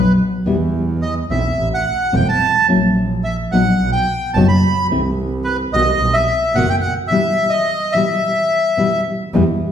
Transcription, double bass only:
0.00 0.14 B1 medium
0.47 1.26 E2 medium
1.30 1.53 B1 medium
1.58 1.81 A1 medium
2.14 2.37 E1 medium
2.69 3.48 A#1 medium
3.51 3.75 A#1 medium
3.80 4.03 B1 medium
4.35 4.58 F#1 medium
4.90 5.69 C2 medium
5.73 5.96 C2 medium
6.00 6.23 B1 medium
6.55 6.78 F#1 medium
9.34 9.57 E2 medium

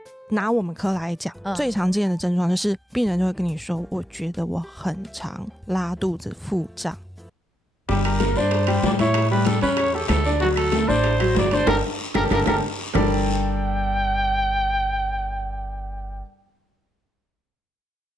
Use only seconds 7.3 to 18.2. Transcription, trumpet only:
7.90 8.04 G4 medium
8.05 8.38 A#4 medium
8.37 8.84 C5 loud
8.85 8.92 D5 medium
9.00 9.29 C#5 medium
9.30 9.47 B4 medium
9.46 9.61 A4 medium
9.62 9.69 B4 medium
9.77 9.96 C#5 medium
9.94 10.08 A4 medium
10.09 10.31 A4 medium
10.41 10.48 F#4 medium
10.57 10.90 A4 medium
10.88 11.36 C5 loud
11.38 11.55 D5 medium
11.53 11.68 C5 medium
11.69 11.76 A#4 loud
12.16 12.23 A#4 medium
12.33 12.40 A#4 medium
12.48 12.55 A#4 medium
12.96 16.21 G5 loud

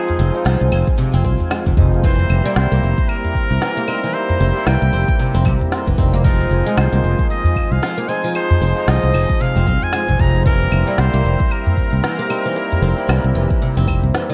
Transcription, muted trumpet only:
0.00 0.46 G#4 medium
2.04 2.53 C5 medium
2.57 3.10 C5 loud
3.09 4.15 A#4 loud
4.14 4.68 C5 loud
4.66 5.46 G5 loud
6.25 6.79 A#4 medium
6.78 7.29 C5 medium
7.30 7.73 D#5 loud
7.72 8.10 F5 loud
8.09 8.35 G#5 medium
8.35 8.90 C5 loud
8.89 9.43 D#5 loud
9.41 9.85 F5 loud
9.83 10.22 G#5 loud
10.20 10.45 A#5 loud
10.46 11.01 A#4 loud
10.99 11.53 C5 loud
11.52 14.14 A#4 loud

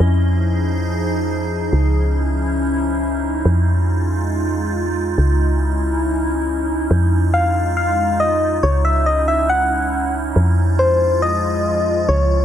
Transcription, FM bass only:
0.00 1.71 F2 medium
1.73 3.43 C#2 medium
3.45 5.16 F2 medium
5.18 6.89 C#2 medium
6.91 8.61 F2 medium
8.63 10.34 C#2 medium
10.36 12.07 F2 medium
12.09 12.44 C#2 medium

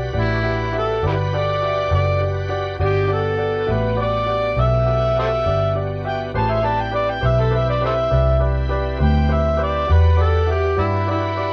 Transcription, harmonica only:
0.18 0.74 E4 medium
0.78 1.04 A4 medium
1.07 1.15 E4 soft
1.07 1.14 G4 soft
1.07 1.37 B4 medium
1.36 1.91 D5 medium
1.95 2.22 D5 medium
2.85 3.11 G4 medium
3.13 3.73 A4 medium
3.71 4.02 B4 medium
4.01 4.62 D5 medium
4.61 5.17 E5 medium
5.19 5.28 A4 medium
5.19 5.26 C5 medium
5.19 5.76 E5 medium
6.08 6.20 G5 medium
6.38 6.53 A5 medium
6.51 6.66 E5 medium
6.65 6.82 A5 medium
6.80 6.94 G5 medium
6.95 7.12 D5 medium
7.10 7.28 G5 medium
7.26 7.43 E5 medium
7.41 7.58 A4 medium
7.57 7.69 E5 medium
7.70 7.83 D5 medium
7.85 7.92 A4 medium
7.85 7.94 C5 medium
7.85 8.41 E5 medium
9.03 9.35 G5 medium
9.33 9.64 E5 medium
9.63 9.93 D5 medium
9.92 10.23 B4 medium
10.22 10.49 A4 medium
10.51 10.82 G4 medium
10.80 11.08 E4 medium
11.10 11.53 E4 medium

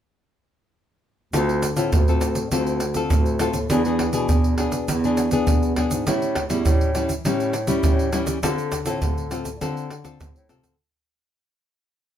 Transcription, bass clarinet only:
1.33 1.71 D2 loud
1.76 1.90 A2 medium
1.93 2.43 D2 medium
2.51 3.02 D2 medium
3.11 3.49 D2 medium
3.54 3.67 D#2 medium
3.70 4.08 E2 loud
4.13 4.26 B2 medium
4.29 4.80 E2 medium
4.88 5.39 E2 medium
5.47 5.85 E2 medium
5.90 6.04 G#2 medium
6.07 6.44 A2 medium
6.50 6.63 E2 medium
6.66 7.16 A2 medium
7.26 7.75 A2 medium
7.84 8.22 A2 medium
8.43 8.80 D3 loud
8.86 8.99 A2 medium
9.02 9.52 D3 medium
9.61 10.11 D3 loud
10.20 10.33 D3 medium
10.36 10.49 A2 medium
10.50 10.63 C3 medium
10.64 10.77 D3 medium

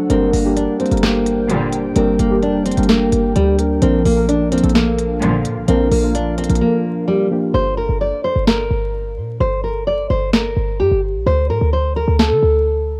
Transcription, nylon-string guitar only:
0.10 0.29 C4 loud
0.33 0.53 A#3 medium
0.56 0.76 D4 medium
0.80 0.99 C4 medium
1.03 1.92 A#3 medium
1.96 2.15 C4 loud
2.19 2.39 A#3 medium
2.43 2.62 D4 medium
2.66 2.85 C4 medium
2.89 3.33 A#3 medium
3.36 3.55 G3 medium
3.82 4.02 C4 loud
4.05 4.25 A#3 medium
4.29 4.48 D4 medium
4.52 4.71 C4 medium
4.75 5.64 A#3 medium
5.68 5.87 C4 loud
5.91 6.11 A#3 medium
6.15 6.34 D4 medium
6.38 6.57 C4 medium
6.61 7.05 A#3 medium
7.08 7.27 G3 medium
7.54 7.74 C5 loud
7.77 7.97 A#4 medium
8.01 8.20 D5 medium
8.24 8.43 C5 medium
8.47 9.36 A#4 medium
9.40 9.60 C5 loud
9.64 9.83 A#4 medium
9.87 10.06 D5 medium
10.10 10.29 C5 medium
10.33 10.77 A#4 medium
10.80 10.99 G4 medium
11.26 11.46 C5 loud
11.50 11.69 A#4 medium
11.73 11.92 C5 medium
11.96 12.15 A#4 medium
12.19 13.00 A4 medium

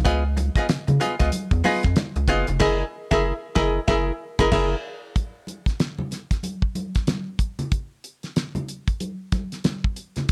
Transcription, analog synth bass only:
0.06 0.50 C#2 loud
0.69 0.77 C#3 medium
0.88 0.99 C#3 medium
1.20 1.31 C#2 medium
1.51 1.63 E2 loud
1.85 1.95 F2 medium
2.16 2.27 C#2 medium
2.28 2.45 F#1 medium
2.48 2.59 F1 loud
2.60 2.83 F#1 loud
3.12 3.32 F#1 loud
3.56 3.79 F#1 loud
3.88 4.11 F#1 loud
4.39 4.50 F#1 medium
4.52 4.75 F#1 loud

